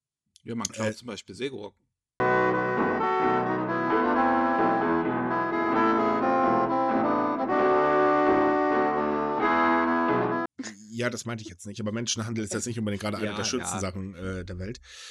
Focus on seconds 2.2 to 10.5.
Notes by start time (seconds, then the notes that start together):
Already playing: B1 B2 D#3 A3 B3 F#4 B4
2.53 F#4 B4
2.77 F#1 F#2 D#3 A3 B3 F#4
2.99 F#4 A4
3.19 B1 B2 D#3 A3 B3
3.24 F#4
3.45 D#4 F#4
3.57 B3 D#4
3.68 B3 E4
3.89 E2 E3 A3 A4 B4
4.02 D4 F4
4.14 C4 E4
4.58 B1 B2 E3 A3 B3 A4
4.81 E2 E3 G#3 B3 G#4
5.03 B1 B2 E3 G#3 B3 G#4
5.30 B3 E4
5.51 G1 E4 G#4
5.56 F#1
5.62 G1
5.67 G#1 C3
5.72 A1 A2 A3 B3 E4 A4
5.76 E4
5.98 E4 G#4
6.21 C4 F4
6.43 E1 E2 C3 A3 B3 E4
6.68 C4 E4
6.87 A1 A2 C3 A3 B3 E4
7.03 B3 D4
7.37 C2 C4 E4
7.42 B1
7.48 C2 D4 F#4
7.53 C#2
7.58 D2 D3 A3 C4 F#4
8.26 A1 A2 D3 A3 C4 F#4
8.72 D2 D3 A3 C4 F#4
8.96 A3 D4
9.39 E2 E3 G#3 B3 E4 G#4
9.86 B3 E4
10.08 B1 B2 E3 G#3 B3 G#4
10.19 D4 F4
10.30 B3 E4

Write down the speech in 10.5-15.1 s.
Ja, das meinte ich jetzt nicht, aber Menschenhandel ist jetzt nicht unbedingt gerade eine der schönsten ja. Sachen äh, der Welt.